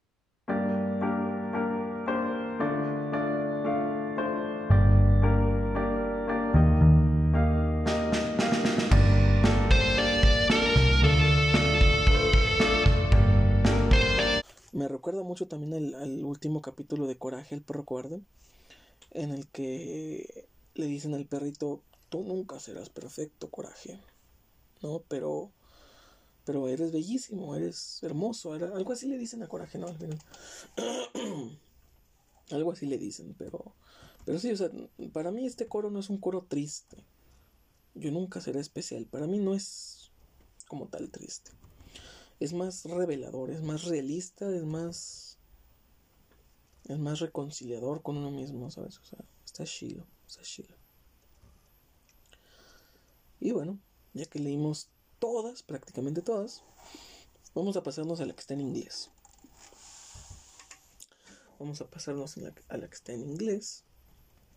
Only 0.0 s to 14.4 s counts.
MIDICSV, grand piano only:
0, 0, Header, 1, 2, 480
1, 0, Start_track
1, 0, Key_signature, -2, "minor"
1, 0, Tempo, 526316
1, 446, Time_signature, 4, 2, 24, 8
1, 13151, End_track
2, 0, Start_track
2, 0, Title_t, "Grand piano"
2, 0, Program_c, 0, 0
2, 436, Note_on_c, 0, 58, 63
2, 443, Note_on_c, 0, 43, 52
2, 444, Note_on_c, 0, 62, 55
2, 448, Note_on_c, 0, 67, 62
2, 452, Note_on_c, 0, 74, 64
2, 600, Control_c, 0, 64, 127
2, 789, Note_off_c, 0, 58, 0
2, 793, Note_off_c, 0, 62, 0
2, 795, Note_off_c, 0, 67, 0
2, 797, Note_off_c, 0, 74, 0
2, 923, Note_on_c, 0, 58, 63
2, 927, Note_on_c, 0, 62, 58
2, 932, Note_on_c, 0, 67, 60
2, 937, Note_on_c, 0, 70, 62
2, 1129, Note_off_c, 0, 43, 0
2, 1273, Note_off_c, 0, 58, 0
2, 1275, Note_off_c, 0, 62, 0
2, 1277, Note_off_c, 0, 67, 0
2, 1279, Note_off_c, 0, 70, 0
2, 1398, Note_on_c, 0, 58, 61
2, 1403, Note_on_c, 0, 62, 48
2, 1407, Note_on_c, 0, 67, 54
2, 1412, Note_on_c, 0, 70, 67
2, 1750, Note_off_c, 0, 58, 0
2, 1753, Note_off_c, 0, 62, 0
2, 1755, Note_off_c, 0, 67, 0
2, 1758, Note_off_c, 0, 70, 0
2, 1882, Note_on_c, 0, 58, 57
2, 1884, Note_on_c, 0, 62, 55
2, 1893, Note_on_c, 0, 67, 54
2, 1894, Note_on_c, 0, 72, 74
2, 2233, Note_off_c, 0, 58, 0
2, 2234, Note_off_c, 0, 62, 0
2, 2238, Note_off_c, 0, 67, 0
2, 2239, Note_off_c, 0, 72, 0
2, 2366, Note_on_c, 0, 57, 64
2, 2367, Note_on_c, 0, 62, 57
2, 2371, Note_on_c, 0, 65, 56
2, 2372, Note_on_c, 0, 50, 58
2, 2376, Note_on_c, 0, 74, 70
2, 2379, Control_c, 0, 64, 0
2, 2558, Control_c, 0, 64, 127
2, 2715, Note_off_c, 0, 57, 0
2, 2715, Note_off_c, 0, 62, 0
2, 2718, Note_off_c, 0, 65, 0
2, 2720, Note_off_c, 0, 74, 0
2, 2846, Note_on_c, 0, 57, 59
2, 2849, Note_on_c, 0, 62, 58
2, 2855, Note_on_c, 0, 65, 53
2, 2858, Note_on_c, 0, 74, 76
2, 3054, Note_off_c, 0, 50, 0
2, 3195, Note_off_c, 0, 57, 0
2, 3197, Note_off_c, 0, 62, 0
2, 3200, Note_off_c, 0, 65, 0
2, 3201, Note_off_c, 0, 74, 0
2, 3322, Note_on_c, 0, 57, 63
2, 3327, Note_on_c, 0, 62, 58
2, 3327, Note_on_c, 0, 65, 56
2, 3335, Note_on_c, 0, 77, 66
2, 3673, Note_off_c, 0, 57, 0
2, 3676, Note_off_c, 0, 62, 0
2, 3676, Note_off_c, 0, 65, 0
2, 3680, Note_off_c, 0, 77, 0
2, 3801, Note_on_c, 0, 57, 56
2, 3806, Note_on_c, 0, 62, 56
2, 3811, Note_on_c, 0, 65, 52
2, 3812, Note_on_c, 0, 72, 70
2, 4153, Note_off_c, 0, 57, 0
2, 4155, Note_off_c, 0, 62, 0
2, 4158, Note_off_c, 0, 65, 0
2, 4159, Note_off_c, 0, 72, 0
2, 4283, Note_on_c, 0, 58, 59
2, 4290, Note_on_c, 0, 62, 55
2, 4292, Note_on_c, 0, 43, 55
2, 4294, Note_on_c, 0, 67, 62
2, 4296, Note_on_c, 0, 74, 73
2, 4303, Control_c, 0, 64, 0
2, 4448, Control_c, 0, 64, 127
2, 4634, Note_off_c, 0, 58, 0
2, 4638, Note_off_c, 0, 62, 0
2, 4640, Note_off_c, 0, 67, 0
2, 4641, Note_off_c, 0, 74, 0
2, 4761, Note_on_c, 0, 58, 62
2, 4765, Note_on_c, 0, 62, 54
2, 4769, Note_on_c, 0, 67, 56
2, 4773, Note_on_c, 0, 70, 76
2, 4975, Note_off_c, 0, 43, 0
2, 5113, Note_off_c, 0, 58, 0
2, 5115, Note_off_c, 0, 62, 0
2, 5118, Note_off_c, 0, 67, 0
2, 5119, Note_off_c, 0, 70, 0
2, 5243, Note_on_c, 0, 58, 67
2, 5247, Note_on_c, 0, 62, 57
2, 5252, Note_on_c, 0, 67, 62
2, 5255, Note_on_c, 0, 74, 66
2, 5594, Note_off_c, 0, 58, 0
2, 5596, Note_off_c, 0, 62, 0
2, 5599, Note_off_c, 0, 67, 0
2, 5600, Note_off_c, 0, 74, 0
2, 5722, Note_on_c, 0, 58, 68
2, 5728, Note_on_c, 0, 62, 56
2, 5734, Note_on_c, 0, 67, 60
2, 5739, Note_on_c, 0, 74, 69
2, 5951, Note_off_c, 0, 58, 0
2, 5962, Note_off_c, 0, 67, 0
2, 5965, Note_on_c, 0, 58, 61
2, 5970, Note_off_c, 0, 62, 0
2, 5970, Note_on_c, 0, 63, 58
2, 5975, Note_off_c, 0, 74, 0
2, 5975, Note_on_c, 0, 51, 52
2, 5976, Note_on_c, 0, 67, 63
2, 5980, Note_on_c, 0, 75, 67
2, 5981, Control_c, 0, 64, 0
2, 6140, Control_c, 0, 64, 127
2, 6544, Note_off_c, 0, 58, 0
2, 6547, Note_off_c, 0, 63, 0
2, 6550, Note_off_c, 0, 67, 0
2, 6552, Note_off_c, 0, 75, 0
2, 6657, Note_off_c, 0, 51, 0
2, 6689, Note_on_c, 0, 58, 58
2, 6692, Note_on_c, 0, 63, 58
2, 6697, Note_on_c, 0, 67, 54
2, 6703, Note_on_c, 0, 77, 65
2, 7037, Note_off_c, 0, 58, 0
2, 7039, Note_off_c, 0, 63, 0
2, 7041, Note_off_c, 0, 67, 0
2, 7045, Note_off_c, 0, 77, 0
2, 7165, Note_on_c, 0, 58, 59
2, 7171, Note_on_c, 0, 63, 54
2, 7174, Note_on_c, 0, 67, 56
2, 7178, Note_on_c, 0, 75, 69
2, 7516, Note_off_c, 0, 58, 0
2, 7518, Note_off_c, 0, 63, 0
2, 7520, Note_off_c, 0, 67, 0
2, 7522, Note_off_c, 0, 75, 0
2, 7651, Note_on_c, 0, 58, 60
2, 7654, Note_on_c, 0, 63, 57
2, 7658, Note_on_c, 0, 67, 60
2, 7661, Note_on_c, 0, 77, 72
2, 7998, Note_off_c, 0, 58, 0
2, 8000, Note_off_c, 0, 63, 0
2, 8002, Note_off_c, 0, 67, 0
2, 8003, Note_off_c, 0, 77, 0
2, 8122, Note_on_c, 0, 58, 68
2, 8127, Note_on_c, 0, 62, 66
2, 8131, Note_on_c, 0, 43, 64
2, 8135, Note_on_c, 0, 67, 64
2, 8137, Note_on_c, 0, 74, 81
2, 8143, Control_c, 0, 64, 0
2, 8319, Control_c, 0, 64, 127
2, 8474, Note_off_c, 0, 58, 0
2, 8476, Note_off_c, 0, 62, 0
2, 8480, Note_off_c, 0, 67, 0
2, 8481, Note_off_c, 0, 74, 0
2, 8603, Note_on_c, 0, 58, 74
2, 8608, Note_on_c, 0, 62, 62
2, 8611, Note_on_c, 0, 67, 69
2, 8616, Note_on_c, 0, 69, 85
2, 8814, Note_off_c, 0, 43, 0
2, 8954, Note_off_c, 0, 58, 0
2, 8957, Note_off_c, 0, 62, 0
2, 8958, Note_off_c, 0, 67, 0
2, 8960, Note_off_c, 0, 69, 0
2, 9087, Note_on_c, 0, 58, 64
2, 9091, Note_on_c, 0, 62, 59
2, 9094, Note_on_c, 0, 67, 56
2, 9098, Note_on_c, 0, 74, 65
2, 9436, Note_off_c, 0, 58, 0
2, 9437, Note_off_c, 0, 62, 0
2, 9439, Note_off_c, 0, 67, 0
2, 9441, Note_off_c, 0, 74, 0
2, 9568, Note_on_c, 0, 58, 64
2, 9571, Note_on_c, 0, 62, 56
2, 9575, Note_on_c, 0, 67, 48
2, 9580, Note_on_c, 0, 81, 61
2, 9916, Note_off_c, 0, 58, 0
2, 9917, Note_off_c, 0, 62, 0
2, 9919, Note_off_c, 0, 67, 0
2, 9922, Note_off_c, 0, 81, 0
2, 10048, Note_on_c, 0, 57, 62
2, 10053, Note_on_c, 0, 62, 56
2, 10055, Note_on_c, 0, 65, 56
2, 10058, Note_on_c, 0, 50, 53
2, 10060, Control_c, 0, 64, 0
2, 10063, Note_on_c, 0, 74, 69
2, 10209, Control_c, 0, 64, 127
2, 10395, Note_off_c, 0, 57, 0
2, 10398, Note_off_c, 0, 62, 0
2, 10399, Note_off_c, 0, 65, 0
2, 10403, Note_off_c, 0, 74, 0
2, 10527, Note_on_c, 0, 57, 62
2, 10531, Note_on_c, 0, 62, 57
2, 10536, Note_on_c, 0, 65, 58
2, 10538, Note_on_c, 0, 74, 63
2, 10736, Note_off_c, 0, 50, 0
2, 10874, Note_off_c, 0, 57, 0
2, 10876, Note_off_c, 0, 62, 0
2, 10879, Note_off_c, 0, 65, 0
2, 10880, Note_off_c, 0, 74, 0
2, 11001, Note_on_c, 0, 57, 55
2, 11004, Note_on_c, 0, 62, 55
2, 11009, Note_on_c, 0, 65, 53
2, 11014, Note_on_c, 0, 71, 50
2, 11068, Note_off_c, 0, 71, 0
2, 11074, Note_on_c, 0, 72, 61
2, 11351, Note_off_c, 0, 57, 0
2, 11352, Note_off_c, 0, 62, 0
2, 11355, Note_off_c, 0, 65, 0
2, 11387, Note_off_c, 0, 72, 0
2, 11484, Note_on_c, 0, 57, 73
2, 11487, Note_on_c, 0, 62, 67
2, 11490, Note_on_c, 0, 65, 70
2, 11497, Note_on_c, 0, 74, 80
2, 11832, Note_off_c, 0, 57, 0
2, 11834, Note_off_c, 0, 62, 0
2, 11835, Note_off_c, 0, 65, 0
2, 11838, Note_off_c, 0, 74, 0
2, 11964, Note_on_c, 0, 58, 72
2, 11967, Note_on_c, 0, 62, 71
2, 11968, Note_on_c, 0, 43, 64
2, 11969, Note_on_c, 0, 67, 67
2, 11974, Note_on_c, 0, 74, 74
2, 11976, Control_c, 0, 64, 0
2, 12149, Control_c, 0, 64, 127
2, 12311, Note_off_c, 0, 58, 0
2, 12313, Note_off_c, 0, 62, 0
2, 12314, Note_off_c, 0, 67, 0
2, 12316, Note_off_c, 0, 74, 0
2, 12447, Note_on_c, 0, 58, 71
2, 12451, Note_on_c, 0, 62, 65
2, 12454, Note_on_c, 0, 67, 65
2, 12457, Note_on_c, 0, 69, 64
2, 12509, Note_off_c, 0, 69, 0
2, 12517, Note_on_c, 0, 70, 82
2, 12649, Note_off_c, 0, 43, 0
2, 12793, Note_off_c, 0, 58, 0
2, 12795, Note_off_c, 0, 62, 0
2, 12796, Note_off_c, 0, 67, 0
2, 12828, Note_off_c, 0, 70, 0
2, 12921, Note_on_c, 0, 58, 62
2, 12926, Note_on_c, 0, 62, 51
2, 12930, Note_on_c, 0, 67, 56
2, 12936, Note_on_c, 0, 74, 65
2, 13151, Note_off_c, 0, 58, 0
2, 13151, Note_off_c, 0, 62, 0
2, 13151, Note_off_c, 0, 67, 0
2, 13151, Note_off_c, 0, 74, 0
2, 13151, End_track
0, 0, End_of_file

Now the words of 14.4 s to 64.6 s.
Me recuerda mucho también al último capítulo de Coraje, el perro cobarde, en el que le dicen al perrito, tú nunca serás perfecto, Coraje, ¿no? Pero pero eres bellísimo, eres hermoso, algo así le dicen a Coraje, ¿no? algo así le dicen, pero, pero sí, o sea, para mí este coro no es un coro triste. Yo nunca seré especial, para mí no es como tal triste. Es más revelador, es más realista, es más es más reconciliador con uno mismo, ¿sabes? O sea, está chido, está chido. Y bueno, ya que leímos todas, prácticamente todas, vamos a pasarnos a la que está en inglés. Vamos a pasarnos a la, que está en inglés.